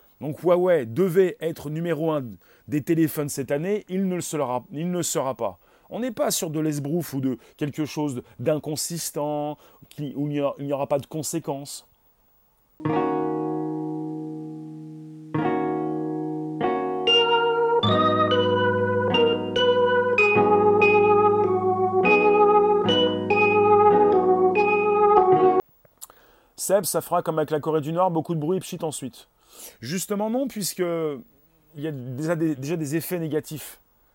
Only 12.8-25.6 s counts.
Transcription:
12.85 D#3
12.89 A#3 C#4
12.96 F#4
15.34 D#3 A#3
15.42 C#4 F#4
16.61 A#3 C#4 F#4
17.07 A#4
17.83 G#2 D5
17.88 F#3 B3 D#5
17.95 D#4
18.31 B4
19.10 F#3 B3 D#4
19.14 A#4
19.56 B4
20.18 G#4
20.35 G#2 F#3 B3 D#4
20.82 G#4
21.44 F#4
22.03 F#3 B3 D#4 G#4
22.84 G#2 F#3 B3
22.89 D#4 B4
23.30 G#4
23.90 F#3 B3 D#4
24.12 F#4
24.55 G#4
25.17 F#4
25.32 D#3
25.36 A#3 C#4
25.43 F#4

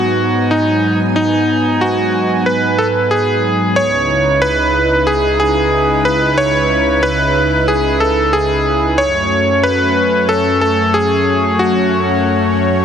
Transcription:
Already playing: G#2 F#3 B3 D#4 F#4 G#5
0.51 D#4
1.16 D#4
1.81 F#4
2.46 B4
2.78 A4
3.11 G#4
3.76 C#2 C#3 D#4 E4 B4 C#5
4.42 B4
5.07 G#4
5.40 G#4
6.05 B4
6.38 C#5
7.03 B4
7.68 G#4
8.00 A4
8.33 G#4
8.98 F#2 F#3 A3 C#4 C#5
9.63 B4
10.29 A4
10.61 A4
10.94 G#4
11.59 F#4

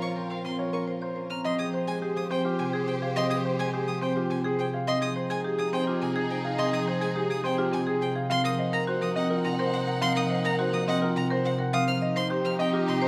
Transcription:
Already playing: A#2 C#3 F3 A#3 C4 F4 A#4
0.02 C5 C#5 C#6
0.16 C4 A#4
0.30 C5 F5
0.45 F3 C4 C6
0.59 F4 C#5
0.73 C4 A#4 C#6
0.88 C5
1.02 C5 C#5
1.16 C#4 C5
1.30 C4 A#5 F6
1.44 F3 C4 G4 C5 D#5 C6
1.59 C4 G#4 D#6
1.73 C5
1.87 G#3 G#4 G#5
2.02 G4 G#4
2.16 F3 G#4 D#6
2.30 C4 C5 G5
2.45 F4 G4
2.59 C3 C4 G#5
2.73 G#4
2.88 C4 C5 G5
3.02 G#4 F5
3.16 F3 C4 D#5 C6
3.30 C4 G#4 D#6
3.45 C5
3.59 G#3 G#4 G#5
3.73 G4 G#4
3.88 F3 G#4 D#6
4.02 C4 C5 G5
4.16 F4 G4
4.30 C3 C4 G#5
4.44 G#4
4.59 C4 C5 G5
4.73 G#4 F5
4.87 F3 C4 D#4 G#4 D#5 C6
5.01 C4 G#4 D#6
5.16 C5
5.30 G#3 G#4 G#5
5.44 G4 G#4
5.59 F3 G#4 D#6
5.73 C4 C5 G5
5.87 F4 G4
6.01 C3 C4 G#5
6.16 G#4
6.30 C4 C5 G5
6.44 G#4 F5
6.58 F3 C4 D#5 C6
6.73 C4 G#4 D#6
6.87 C5
7.01 G#3 G#4 G#5
7.16 G4 G#4
7.30 F3 G#4 D#6
7.44 C4 C5 G5
7.58 F4 G4
7.72 C3 C4 G#5
7.87 G#4
8.01 C4 C5 G5
8.15 G#4 F5
8.29 F3 C4 D#4 F5 F#5 C6
8.44 C4 A#4 D#6
8.59 C5 D#5
8.73 A#3 A#4 A#5
8.87 F#4 C5
9.02 F3 A#4 D#6
9.16 C4 D#5 F#5
9.30 F4 A#4
9.45 C3 C4 A#5
9.59 A#4 C5
9.73 C4 C5 F#5
9.87 A#4 F#5
10.01 F3 C4 F5 C6
10.16 C4 A#4 D#6
10.30 C5 D#5
10.44 A#3 A#4 A#5
10.59 F#4 C5
10.73 F3 A#4 D#6
10.87 C4 D#5 F#5
11.02 F4 A#4
11.16 C3 C4 A#5
11.30 A#4 C5
11.45 C4 C5 F#5
11.59 A#4 F#5
11.73 F3 C4 D#4 G4 F5 D#6
11.88 D#4 C5 F6
12.02 D#5
12.16 C4 C5 C6
12.30 G4 C5
12.45 F3 C5 F6
12.59 C4 D#4 D#5 G5
12.73 F4 G4
12.88 C3 C4 C6
13.02 C5

